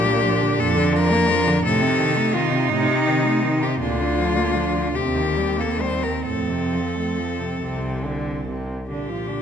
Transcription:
cello
Already playing: A#2 D4 G4
0.06 A#3
0.23 F3
0.41 D3
0.59 F2 A#2 A4
0.76 D3
0.93 F3 A#4
1.12 A#3
1.29 F3
1.48 D3
1.64 A2 C3 D#4 A4
1.82 C3
1.99 D#3
2.16 A3
2.34 D#3 F4
2.52 C3
2.69 A2 C3 D#4
2.88 C3
3.07 D#3
3.25 A3
3.43 D#3
3.62 C3 G4
3.80 D2 A#2 D4 F4
3.99 D3
4.17 F3
4.37 A#3
4.56 F3
4.75 D3
4.95 D#2 C3 C4 G4
5.15 D#3
5.36 G3
5.58 A#3 A4
5.80 G3 C5
6.03 D#3 A#4
6.26 F2 A2 A4
6.49 C3
6.73 F3
6.95 A3
7.17 F3
7.40 C3
7.61 C2 C3
8.05 D3
8.48 C3
8.88 A#2 D3 D4 G4
9.09 F3 F4
9.27 D3 D4

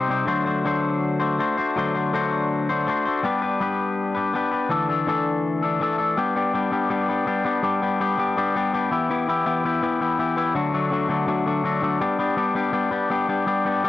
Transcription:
clean electric guitar
0.09 C3 G3 C4 D#4 G4 C5
0.26 D3 F#3 A3 D4 F#4 C5
0.46 A3 D4 F#4 C5
0.65 D3 F#3 A3 D4 F#4 C5
1.20 A3 D4 F#4 C5
1.38 A3 D4 F#4 C5
1.57 A3 D4 F#4 C5
1.76 D3 F#3 A3 D4 F#4 C5
1.94 A3 D4 F#4 C5
2.13 D3 F#3 A3 D4 F#4 C5
2.69 A3 D4 F#4 C5
2.87 A3 D4 F#4 C5
3.05 A3 D4 F#4 C5
3.23 G3 B3 D4 G4 B4
3.42 D4 G4 B4
3.60 G3 B3 D4 G4 B4
4.15 D4 G4 B4
4.34 B3 D4 G4 B4
4.51 D4 G4 B4
4.69 D3 E3 A3 D4 A4
4.89 A3 D4 A4
5.07 D3 E3 A3 D4 A4
5.62 A3 D4 A4
5.80 E3 A3 D4 A4
5.98 A3 D4 A4
6.17 G3 B3 D4 G4
6.36 G3 B3 D4 G4
6.54 G3 B3 D4 G4
6.72 G3 B3 D4 G4
6.90 G3 B3 D4 G4
7.08 G3 B3 D4 G4
7.26 G3 B3 D4 G4
7.45 G3 B3 D4 G4
7.63 G3 B3 D4 G4
7.82 G3 B3 D4 G4
8.00 G3 B3 D4 G4
8.18 G3 B3 D4 G4
8.37 G3 B3 D4 G4
8.55 G3 B3 D4 G4
8.73 G3 B3 D4 G4
8.91 E3 B3 E4 G4
9.10 E3 B3 E4 G4
9.28 E3 B3 E4 G4
9.46 E3 B3 E4 G4
9.65 E3 B3 E4 G4
9.82 E3 B3 E4 G4
10.01 E3 B3 E4 G4
10.19 E3 B3 E4 G4
10.37 E3 B3 E4 G4
10.55 D3 F#3 A3 D4 F#4
10.73 D3 F#3 A3 D4 F#4
10.91 D3 F#3 A3 D4 F#4
11.09 D3 F#3 A3 D4 F#4
11.27 D3 F#3 A3 D4 F#4
11.46 D3 F#3 A3 D4 F#4
11.64 D3 F#3 A3 D4 F#4
11.82 D3 F#3 A3 D4 F#4
12.00 G3 B3 D4 G4
12.19 G3 B3 D4 G4
12.37 G3 B3 D4 G4
12.55 G3 B3 D4 G4
12.72 G3 B3 D4 G4
12.91 G3 B3 D4 G4
13.10 G3 B3 D4 G4
13.28 G3 B3 D4 G4
13.46 G3 B3 D4 G4
13.65 G3 B3 D4 G4
13.84 G3 B3 D4 G4

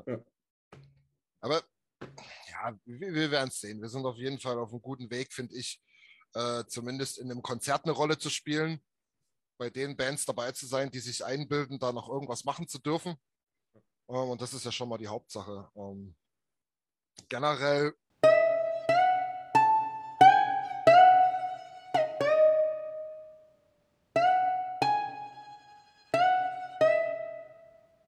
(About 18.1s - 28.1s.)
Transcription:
resonator guitar played with a steel bar
18.23 E5
18.89 F#5
19.55 A5
20.21 G#5
20.71 F#5
20.87 F#5
21.94 D#5
22.21 D#5
24.16 F#5
24.82 G#5
26.14 F#5
26.81 E5

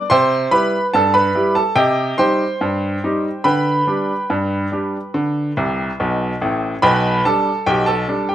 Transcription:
grand piano
0.10 C3 C5 G5 C6
0.51 G3 E4 G4 B4 B5
0.94 G2 A4 A5
1.14 B4 B5
1.35 G3 E4 G4
1.55 A4 A5
1.76 C3 G4 D#5 G5
2.18 G3 D#4 G4 C5 G5 C6
2.61 G2
3.04 G3 D#4 G4
3.44 D3 B4 G5 B5
3.87 G3 D4 G4
4.30 G2
4.72 G3 D4 G4
5.14 D3
5.57 C2 C3
6.00 B1 B2
6.41 A1 A2
6.82 B1 B2 B4 G5 B5
7.25 G3 D4 A4 A5
7.66 B1 B2 G4 G5
7.86 A4 A5
8.08 G3 D4
8.29 G4 G5

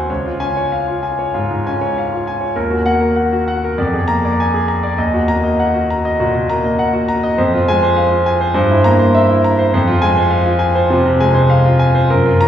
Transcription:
grand piano
Already playing: D#2 C4 F#4 C5 F#5 G#5
0.09 C#2 C#5
0.26 F4
0.40 C#4 G#5
0.57 C#5
0.72 F5
0.88 F4
1.03 G#5
1.19 C#5
1.34 G#2 F4
1.51 G#2
1.66 C#4 G#5
1.81 C#5
1.98 F5
2.12 F4
2.27 G#5
2.41 C#5
2.56 D#2 A#4
2.71 F#4
2.85 A#3 F#5
3.01 A#4
3.16 F#5
3.33 F#4
3.48 F#5
3.64 A#4
3.78 F2 D5
3.94 G#4
4.08 A#3 A#5
4.25 D5
4.40 G#5
4.54 G#4
4.68 A#5
4.83 D5
4.98 D#2 D#5
5.14 F#4
5.28 A#3 A#5
5.44 D#5
5.60 F#5
5.74 F#4
5.90 A#5
6.05 D#5
6.20 A#2 F#4
6.35 A#2
6.49 A#3 A#5
6.64 D#5
6.79 F#5
6.93 F#4
7.08 A#5
7.23 D#5
7.38 F2 C5
7.53 F4
7.68 G#3 G#5
7.83 C5
7.96 F5
8.12 F4
8.26 G#5
8.41 C5
8.54 G2 C5
8.69 E4
8.84 A#3 A#5
8.99 C5
9.15 E5
9.30 E4
9.44 A#5
9.59 C5
9.74 F2 C5
9.87 F4
10.02 G#3 G#5
10.17 C5
10.31 F5
10.46 F4
10.59 G#5
10.75 C5
10.90 C3 F4
11.05 C3
11.20 G#3 G#5
11.34 C5
11.50 F5
11.65 F4
11.79 G#5
11.95 C5
12.10 F#2 A#4
12.26 F4
12.41 C#4 A#5

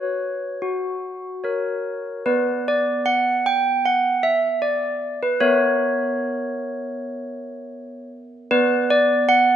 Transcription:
handbells
Already playing: F#4 B4 C#5
0.62 F#4
1.44 A#4 C#5
2.26 B3 B4 D5
2.68 D5
3.06 F#5
3.46 G5
3.86 F#5
4.23 E5
4.62 D5
5.23 B4
5.41 B3 A#4 C#5 E5
8.51 B3 B4 D5
8.90 D5
9.29 F#5

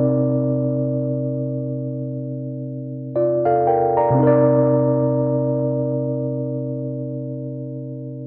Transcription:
tine electric piano
Already playing: C3 C4 D#4 A#4 D5
3.16 F4 D5
3.45 A4 F5
3.67 A#4 G5
3.97 D5 A#5
4.11 C3
4.15 C4
4.19 D#4
4.23 A#4
4.27 D5

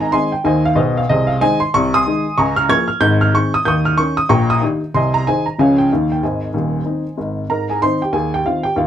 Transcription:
upright piano
Already playing: G#1 G#2 D#5 A#5
0.01 G#5
0.12 D#3 G#3 C4 D#5 G#5 C6
0.32 G5
0.44 D#2 D#3 C5 D#5 G#5
0.65 F5
0.75 B1 B2 G#4 C5 D#5
0.97 F5
1.09 C2 C3 G#4 C5 D#5
1.27 F5
1.41 D#3 G#3 D#4 C5 D#5 G#5
1.60 C6
1.74 C2 C3 C#6
1.94 G#5 C6 D#6
2.07 D#3 G#3 D#4
2.38 C#2 C#3 G#5 A#5 C#6
2.56 F6
2.69 F3 A#3 G#4 C#6 F6 G#6
2.88 F6
3.00 G#1 G#2 G6
3.21 F6
3.34 D#3 C4 G#4 C#6
3.54 D#6
3.65 D#2 D#3 C#6 D#6 G6
3.85 F6
3.98 D#3 C#4 A#4 C#6
4.17 D#6
4.29 A#1 A#2 G5 A#5 C#6
4.50 D#6
4.62 D#3 D#4 G4
4.94 C2 C3 D#5 G#5 C6
5.14 A#5
5.27 D#3 D#4 G#4 C5 D#5 G#5
5.46 A#5
5.58 C#2 C#3 F3 C#4 G#4 C#5 F5 G#5
5.78 G5
5.92 D#2 D#3 A#3 D#4 F5
6.12 G5
6.23 G#1 G#2 C5 D#5 G#5
6.54 D#1 D#2
6.85 D#3 C4 D#4
7.17 G#1 G#2
7.49 G#2 A#4 A#5
7.70 G#4 G#5
7.82 D#3 C4 D#4 C5 C6
8.02 G4 G5
8.13 D#2 G#4 G#5
8.34 G4 G5
8.45 D#3 C4 D#4 F4 F5
8.63 G4 G5
8.76 D#2 F4 F5

